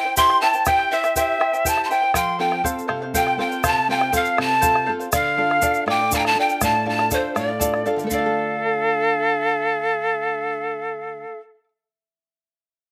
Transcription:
Already playing: G5
0.05 E4 C5 G5
0.17 E4 G4 C5 E5 G5 C6, bombo low, shaker
0.30 bombo rim
0.41 E4 C5 E5 G5 A5
0.54 E4 C5 G5, shaker
0.65 E4 G4 C5 E5 G5, bombo rim, bombo low, shaker
0.79 bombo rim
0.91 E4 C5 E5 G5, shaker
1.04 E4 C5 G5, bombo rim, shaker
1.16 E4 G4 C5 E5 G5, bombo low, shaker
1.40 E4 C5 E5 G5, bombo rim
1.53 E4 C5 G5, bombo rim, shaker
1.65 E4 G4 C5 E5 G5 A5, bombo low, shaker
1.77 bombo rim
1.84 A5 C6
1.90 E4 C5 E5 G5 A5, shaker
1.95 G5
2.02 E4 C5 G5
2.14 F3 A4 C5 F5 G5 C6, bombo rim, bombo low, shaker
2.39 C4 F4 A4 C5 F5 G5, bombo rim
2.51 C5 F5, bombo rim
2.64 C4 F4 A4 C5 F5, bombo rim, bombo low, shaker
2.79 shaker
2.88 C3 A4 C5 F5, bombo rim
3.02 C5 F5
3.14 C4 F4 A4 C5 F5 G5, bombo low, shaker
3.27 bombo rim
3.38 C4 F4 A4 C5 F5 G5, bombo rim
3.50 C5 F5, shaker
3.63 C3 A4 C5 F5 A5, bombo rim, bombo low, shaker
3.88 C4 F4 A4 C5 F5 G5 A5, bombo rim
3.95 G5
4.01 C5 F5, bombo rim
4.12 C4 F4 A4 C5 F5, bombo rim, bombo low, shaker
4.25 shaker
4.37 C3 A4 C5 F5 A5, bombo rim
4.41 A5
4.49 C5 F5
4.61 C4 F4 A4 C5 F5, bombo low, shaker
4.76 bombo rim
4.86 C4 F4 A4 C5 F5, bombo rim
5.00 C5 F5, shaker
5.12 D3 A4 D5 F5, bombo rim, bombo low, shaker
5.37 D4 F4 A4 D5 F5, bombo rim
5.50 D5 F5, bombo rim
5.62 D4 F4 A4 D5 F5, bombo rim, bombo low, shaker
5.74 shaker
5.86 A2 A4 D5 F5 D6, bombo rim
5.90 G5
6.00 D5 F5
6.11 D4 F4 A4 D5 F5 A5, bombo low, shaker
6.15 G5 A5 A#5
6.25 A5, bombo rim
6.35 D4 F4 A4 D5 F5, bombo rim
6.40 G5
6.49 D5 F5, shaker
6.61 A2 A4 D5 F5 A5, bombo rim, bombo low, shaker
6.74 bombo rim
6.85 D4 F4 A4 D5 F5 A5
6.99 D5 F5, bombo rim
7.11 D4 F4 A4 C5 C#5 D5 F5, bombo rim, bombo low, shaker
7.18 C5
7.35 A2 A4 D5 F5, bombo rim, shaker
7.48 D5 F5
7.60 D4 F4 A4 D5 F5, bombo low, shaker
7.74 bombo rim
7.86 D4 F4 A4 D5 F5, shaker
7.96 D3 D5 F5, shaker
8.04 A3 A4
8.10 D4 A4 D5 F5, bombo low, shaker
8.18 F4 F5
8.26 A4

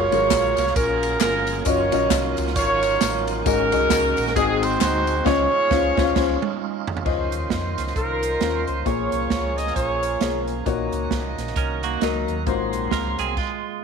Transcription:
Already playing: F#3 A#3 F4 G#4 A#4 C#5
0.11 G#1 F#3 G#3 F4 A#4, ride bell, tambourine
0.31 A#1, kick, snare, clap, ride bell, tambourine
0.57 C2, snare, ride bell, tambourine
0.67 snare
0.76 A#1 C#4 F4 A#4, kick, ride bell, tambourine
1.03 ride bell, tambourine
1.20 G1 C#4 F4 A#4, snare, clap, ride bell, tambourine
1.47 ride bell, tambourine
1.65 F#1 D#3 C#4 F4 F#4 A#4 C#5 D#5, kick, ride bell, tambourine
1.92 A#1 F#3 C#4 F4 D#5, ride bell, tambourine
2.10 C2, kick, snare, clap, ride bell, tambourine
2.37 C#2, ride bell, tambourine
2.47 snare
2.56 G#1 F4 A#4 C#5, kick, ride bell, tambourine
2.82 ride bell, tambourine
3.00 A1, snare, clap, ride bell, tambourine
3.27 ride bell, tambourine
3.45 G#1 G#2 G#3 C#4 F#4 G#4 A#4 D#5, kick, ride bell, tambourine
3.72 C2 C#4 F#4 G#4 D#5, ride bell, tambourine
3.90 C#2, kick, snare, clap, ride bell, tambourine
4.17 A#1, ride bell, tambourine
4.27 snare
4.36 G#1 G#2 C4 D#4 F#4 G#4 D#5, kick, ride bell, tambourine
4.63 C5, ride bell, tambourine
4.81 D2 D#4 F#4 C5, snare, clap, ride bell, tambourine
5.07 ride bell, tambourine
5.25 C#2 C#3 C#4 F4 G#4 C5 C#5 D#5, kick, snare, crash
5.70 C#2 C#4 F4 C5, kick, snare
5.77 F5
5.97 C#2 C#4 F4 C5, kick, snare
6.03 F5
6.15 C#2 C#4 F4 C5, kick, snare, crash
6.22 F5
6.42 high tom
6.87 floor tom
6.97 floor tom
7.05 C#2 C#3 D#3 C#4 F4 C5 D#5 F5 C6, kick, crash
7.32 D#2, closed hi-hat
7.50 F2, kick, snare, closed hi-hat
7.78 C#2, snare, closed hi-hat
7.87 snare
7.96 C2 D#4 F4 A#4, kick, closed hi-hat
8.23 closed hi-hat
8.40 D#2 C#4 F4 C5 F5, snare, closed hi-hat
8.67 C#2 C5, closed hi-hat
8.85 A#1 A#2 F3 A#3 F4 G#4 C#5 G#5 A#5, kick, closed hi-hat
9.12 C2, closed hi-hat
9.30 C#2, kick, snare, closed hi-hat
9.57 D#5, closed hi-hat
9.67 snare
9.76 A#1 F4 G#4 C#5, kick, closed hi-hat
10.03 closed hi-hat
10.21 B1 A#3 F4 G#4 C#5, snare, closed hi-hat
10.47 closed hi-hat
10.66 A#1 A#2 D#3 A#3 D#4 F#4 C#5 D#5, kick, closed hi-hat
10.92 C#2, closed hi-hat
11.11 C2, kick, snare, closed hi-hat
11.38 A#1, snare, closed hi-hat
11.47 snare
11.56 C2 C#4 A#4, kick, closed hi-hat
11.83 A#3 F#4, closed hi-hat
12.01 C#2 F#3 A#3 D#4 F#4 A#4, snare, closed hi-hat
12.28 D#2, closed hi-hat
12.46 G#1 G#2 F#3 A#3 C4 F4 F#4 G#4 C5 F5 A#5 C6, kick, closed hi-hat
12.73 A#1, closed hi-hat
12.91 C#2 A#4, kick, snare, closed hi-hat
13.19 C2 C4 G#4, closed hi-hat
13.37 G#3 F4, kick, crash

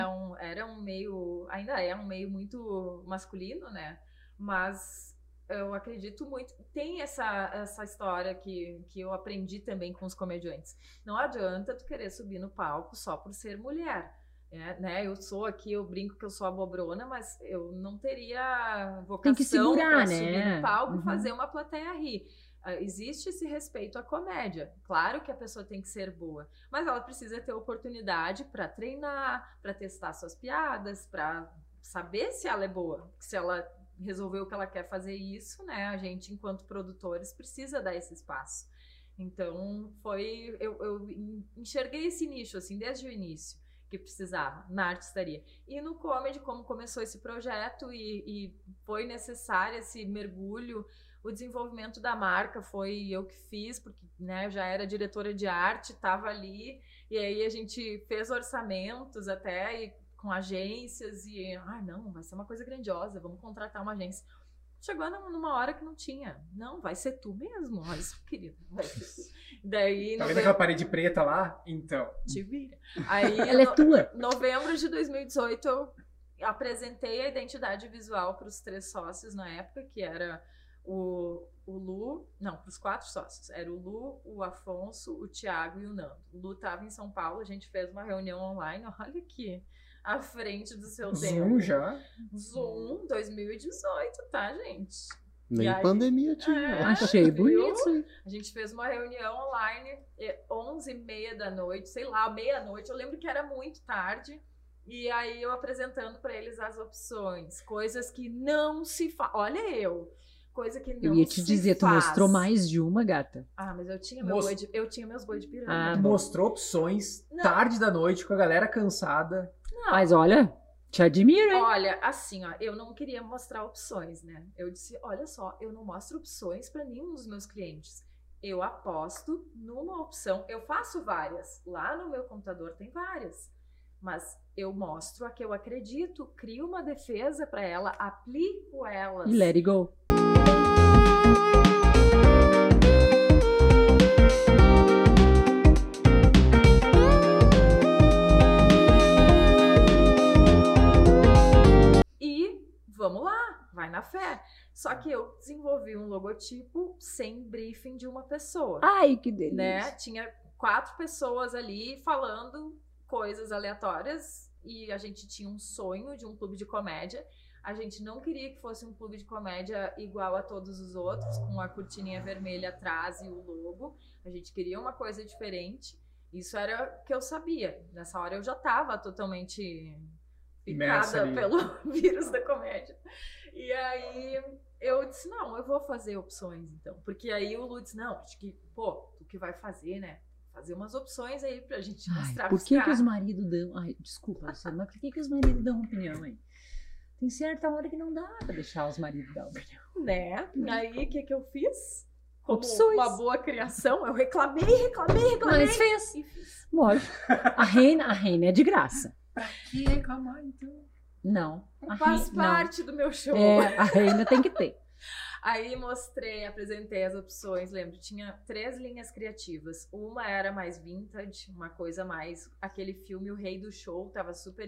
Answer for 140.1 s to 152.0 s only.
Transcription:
Already playing: F3 A#3 D4 G#4
140.17 muted clean electric guitar stroke, closed hi-hat
140.35 G#1 A#3 C4 D4 G#4, kick, closed hi-hat
140.46 D4, snare, closed hi-hat
140.65 F2, muted clean electric guitar stroke, closed hi-hat
140.76 F2, open hi-hat
140.94 A#3, kick, closed hi-hat
141.06 snare, closed hi-hat
141.24 A#1 A#3, closed hi-hat
141.35 muted clean electric guitar stroke, closed hi-hat
141.53 G#1 A#3 C4 D4 G#4, closed hi-hat
141.65 muted clean electric guitar stroke, snare, closed hi-hat
141.82 A#1 A#3 D4 G#4, closed hi-hat
141.94 A#1 C4 A#4, open hi-hat
142.12 B1 A#3 D4 G#4, closed hi-hat
142.22 C2 G3 C4 D#4 A#4 D5, kick, closed hi-hat
142.42 closed hi-hat
142.52 C4 D#4 A#4, muted clean electric guitar stroke, closed hi-hat
142.71 A#1 A#3, kick, closed hi-hat
142.82 C2 C5, muted clean electric guitar stroke, snare, closed hi-hat
143.00 closed hi-hat
143.12 C4, closed hi-hat
143.30 D#2 D#4, kick, closed hi-hat
143.41 A#4, muted clean electric guitar stroke, closed hi-hat
143.59 C2, closed hi-hat
143.70 C4 D#4 A#4, kick, closed hi-hat
143.88 C2 C4, closed hi-hat
144.00 A#1 C5, snare, closed hi-hat
144.17 A#1 A#3 C4 D#4 A#4, kick, closed hi-hat
144.29 muted clean electric guitar stroke, open hi-hat
144.47 B1 A#3 C4 D#4 A#4, closed hi-hat
144.58 C2 G3 C4 D#4 G4 A#4, kick, closed hi-hat
144.77 closed hi-hat
144.87 C4 D#4 A#4, muted clean electric guitar stroke, closed hi-hat
145.06 A#1 A#3, kick, closed hi-hat
145.17 C2 G4, muted clean electric guitar stroke, snare, closed hi-hat
145.35 closed hi-hat
145.47 C4, closed hi-hat
145.65 C2 D#4, kick, closed hi-hat
145.76 muted clean electric guitar stroke, closed hi-hat
145.94 closed hi-hat
146.05 A#1 C4 D#4 A#4, kick, closed hi-hat
146.23 C4, kick, closed hi-hat
146.34 C2, snare, closed hi-hat
146.53 A#3 C4 D#4 A#4, closed hi-hat
146.64 C2 A#4, muted clean electric guitar stroke, kick, open hi-hat
146.82 C4 D#4 A#4, closed hi-hat
146.93 F1 F3 C4 D#4 F4 G#4 D5 G5, kick, closed hi-hat
147.11 closed hi-hat
147.22 D#4 F4 G#4, muted clean electric guitar stroke, closed hi-hat
147.41 G1 A#3, kick, closed hi-hat
147.52 G#1 C5, muted clean electric guitar stroke, snare, closed hi-hat
147.70 closed hi-hat
147.81 C4 D#5, closed hi-hat
148.00 A#1 D#4 D#5, kick, closed hi-hat
148.11 muted clean electric guitar stroke, closed hi-hat
148.29 G#1, closed hi-hat
148.40 C4 D#4 F4 G#4, kick, closed hi-hat
148.59 G#1 C4, closed hi-hat
148.70 G1, snare, closed hi-hat
148.88 G1 A#3 D#4 F4 G#4, kick, closed hi-hat
148.99 muted clean electric guitar stroke, open hi-hat
149.17 E1 C4 D#4 F4 G#4, closed hi-hat
149.28 F1 F3 C4 D#4 F4 G#4, kick, closed hi-hat
149.47 closed hi-hat
149.58 D#4 F4 G#4, muted clean electric guitar stroke, closed hi-hat
149.76 F1 A#3, kick, closed hi-hat
149.88 G1, muted clean electric guitar stroke, snare, closed hi-hat
150.06 closed hi-hat
150.17 C4, open hi-hat
150.35 F1 D#4, kick, closed hi-hat
150.46 F2, muted clean electric guitar stroke, snare, closed hi-hat
150.65 closed hi-hat
150.76 F2 C4 D#4 F4 G#4, kick, closed hi-hat
150.94 F2 C4, kick, closed hi-hat
151.05 F3 C4 D#4 G#4 C5 F5, kick, closed hi-hat
151.23 F2 A#3 D#4 F4 G#4, kick, closed hi-hat
151.35 G#5, muted clean electric guitar stroke, kick, open hi-hat
151.52 F#1 C4 D#4 F4 G#4, kick, closed hi-hat
151.63 G1 F3 G3 A#3 D4 F4 G4 A#4 D5 F5 A#5, kick, closed hi-hat, tambourine
151.83 closed hi-hat
151.93 A#3 F4 G4, muted clean electric guitar stroke, closed hi-hat, tambourine

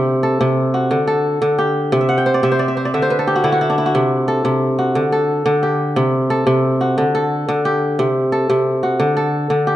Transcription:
Already playing: C3 G4 A4
0.23 A4
0.41 C3
0.74 F#4
0.91 D3
1.07 A4
1.42 D3
1.58 G4
1.92 C3
2.01 E5
2.09 F#5
2.18 G5
2.26 C5
2.34 D5
2.43 C3 E5
2.52 C5
2.59 D5
2.68 E5
2.77 C5
2.85 D5
2.94 D3 E5
3.02 C5
3.10 B4
3.19 A4
3.27 G4
3.36 F#4
3.44 D3 E4
3.52 F#4
3.61 E4
3.70 D4
3.78 E4
3.86 F#4
3.95 C3
4.28 A4
4.45 C3
4.79 F#4
4.95 D3
5.12 A4
5.46 D3
5.63 G4
5.96 C3
6.30 A4
6.47 C3
6.81 F#4
6.98 D3
7.15 A4
7.49 D3
7.65 G4
7.99 C3
8.32 A4
8.50 C3
8.83 F#4
9.00 D3
9.17 A4
9.50 D3
9.67 G4

